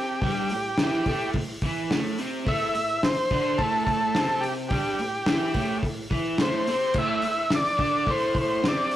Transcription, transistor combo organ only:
0.00 0.20 G4 medium
0.22 1.31 G4 medium
2.48 3.06 E5 loud
3.04 3.61 C5 loud
3.58 3.84 A4 medium
3.85 4.44 A4 loud
4.40 4.54 G4 medium
4.69 5.78 G4 medium
6.42 6.98 C5 medium
6.98 7.55 E5 loud
7.55 8.11 D5 loud
8.10 8.38 C5 medium
8.41 8.67 C5 medium
8.68 8.95 D5 medium

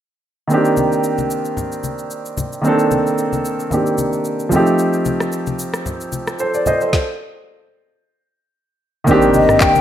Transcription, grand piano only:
0.47 2.59 D#3 medium
0.47 2.60 A#3 medium
0.47 2.61 C4 medium
0.52 2.62 D4 medium
0.52 2.62 G4 medium
2.61 3.68 D#3 medium
2.61 3.69 A#3 medium
2.61 3.70 C4 medium
2.66 3.70 D4 medium
2.66 3.71 A4 medium
3.70 4.51 D#3 medium
3.70 4.52 A#3 medium
3.70 4.51 C4 soft
3.70 4.53 D4 soft
3.70 4.53 G4 medium
4.49 6.61 F3 medium
4.49 6.62 A3 medium
4.49 6.63 C4 medium
4.54 6.63 D#4 medium
4.54 6.64 G4 medium
6.40 6.54 A4 medium
6.40 6.54 C5 medium
6.55 6.66 D5 medium
6.67 6.80 C5 medium
6.67 6.81 D#5 medium
6.82 7.07 A4 medium
6.82 7.07 C5 medium
9.04 9.80 D#3 medium
9.04 9.80 A#3 medium
9.04 9.80 C4 medium
9.09 9.80 D4 medium
9.09 9.80 G4 medium

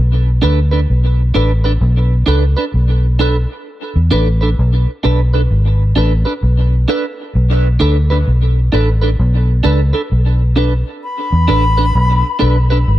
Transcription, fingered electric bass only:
0.00 0.40 B1 loud
0.43 0.85 D2 medium
0.90 1.32 B1 medium
1.36 1.78 A1 medium
1.81 2.23 B1 loud
2.28 2.54 C#2 medium
2.74 3.45 B1 loud
3.96 4.11 E2 medium
4.12 4.54 A1 loud
4.59 4.85 B1 loud
5.05 5.47 B1 loud
5.51 5.92 G#1 loud
5.97 6.23 A1 medium
6.43 6.85 B1 medium
7.35 7.77 B1 loud
7.81 8.23 D2 medium
8.28 8.69 B1 medium
8.73 9.15 A1 medium
9.20 9.61 B1 loud
9.65 9.92 C#2 medium
10.12 10.82 B1 loud
11.32 11.47 E2 loud
11.50 11.91 A1 loud
11.95 12.22 B1 medium
12.42 12.83 B1 medium
12.88 12.99 G#1 loud

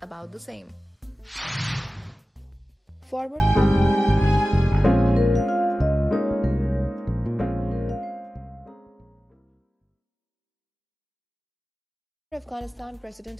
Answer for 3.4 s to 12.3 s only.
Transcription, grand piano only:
3.40 3.55 G#3 medium
3.40 3.56 C4 medium
3.40 3.56 D#4 medium
3.40 4.86 G4 medium
3.55 4.38 G3 medium
3.55 4.37 G#3 medium
3.55 4.38 C4 medium
3.55 4.38 D#4 medium
4.84 5.65 G#3 medium
4.84 5.66 C4 medium
4.84 5.66 C#4 medium
4.84 5.66 F4 medium
6.11 6.93 G#3 medium
6.11 6.93 A#3 medium
6.11 6.93 C#4 medium
6.11 6.93 D#4 medium
7.39 8.20 G#3 medium
7.39 8.21 C4 medium
7.39 8.21 C#4 medium
7.39 8.21 F4 medium
8.65 9.30 G#3 medium
8.65 9.29 C4 medium
8.65 9.30 C#4 medium
8.65 9.31 G#4 medium
9.30 9.83 G3 medium
9.30 9.83 A#3 medium
9.30 9.84 C4 medium
9.30 9.84 E4 medium

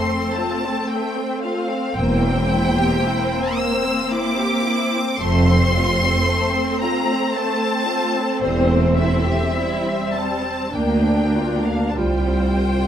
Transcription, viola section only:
0.00 1.96 A3 soft
0.00 1.96 C4 medium
1.97 5.20 A#3 medium
1.97 5.16 C4 medium
5.21 9.51 A3 medium
5.21 10.69 C4 medium
9.55 10.73 G3 medium
10.74 11.93 A#3 soft
10.74 11.93 D4 soft
11.96 12.87 G3 soft
11.96 12.87 F4 soft

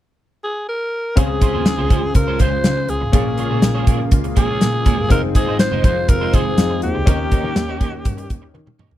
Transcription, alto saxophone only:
0.44 0.66 G#4 medium
0.69 1.19 A#4 medium
1.18 2.15 G#4 medium
2.16 2.42 A#4 medium
2.41 2.91 C5 loud
2.90 3.14 G#4 medium
3.15 4.09 G#4 medium
4.37 5.07 G#4 medium
5.12 5.22 A#4 loud
5.36 5.58 G#4 medium
5.60 5.83 C5 loud
5.85 6.11 C5 loud
6.10 6.36 A#4 loud
6.34 6.82 G#4 medium
6.83 8.51 G4 medium

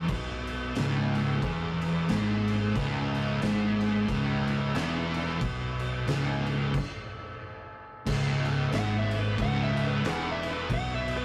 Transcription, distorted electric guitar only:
0.09 0.75 B2 loud
0.76 1.42 C#2 loud
1.42 2.08 E2 loud
2.09 2.75 G#2 loud
2.76 3.41 C#2 loud
3.42 4.08 G#2 loud
4.08 4.75 C#2 loud
4.75 5.40 E2 loud
5.41 6.06 B2 loud
6.07 6.73 C#2 loud
8.06 8.71 C#2 loud
8.73 9.37 G#2 loud
9.38 10.03 C#2 loud
10.04 10.69 E2 loud
10.70 11.25 B2 loud

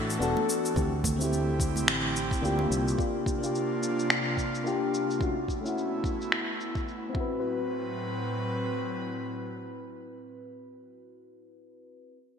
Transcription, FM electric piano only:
0.00 0.19 B3 medium
0.00 0.20 D4 medium
0.00 0.21 F#4 medium
0.00 0.23 A4 medium
0.19 0.36 B3 medium
0.19 0.36 D4 medium
0.19 0.37 F#4 medium
0.19 0.38 A4 loud
0.74 0.91 A3 medium
0.74 0.92 C4 medium
0.74 0.93 E4 medium
0.74 0.93 G4 medium
1.16 2.38 A3 medium
1.16 2.39 C4 medium
1.21 2.41 E4 medium
1.21 2.42 G4 medium
2.41 2.95 A#3 medium
2.41 2.95 D4 medium
2.41 2.96 F4 medium
2.41 2.97 G4 medium
2.97 3.37 A#3 medium
2.97 3.38 D4 medium
2.97 3.39 F4 medium
2.97 3.39 G4 medium
3.39 4.60 A#3 medium
3.39 4.62 D4 medium
3.44 4.63 F4 medium
3.44 4.64 G4 medium
4.64 4.80 A#3 medium
4.64 4.81 D4 medium
4.64 4.82 F4 medium
4.64 4.82 G4 medium
5.19 5.36 A3 medium
5.19 5.37 C#4 medium
5.19 5.37 E4 medium
5.19 5.38 F#4 medium
5.61 6.83 A3 medium
5.61 6.84 C#4 medium
5.66 6.85 E4 medium
5.66 6.86 F#4 medium
7.09 11.08 C4 medium
7.09 11.10 E4 medium
7.17 11.12 F#4 medium
7.17 11.14 B4 medium

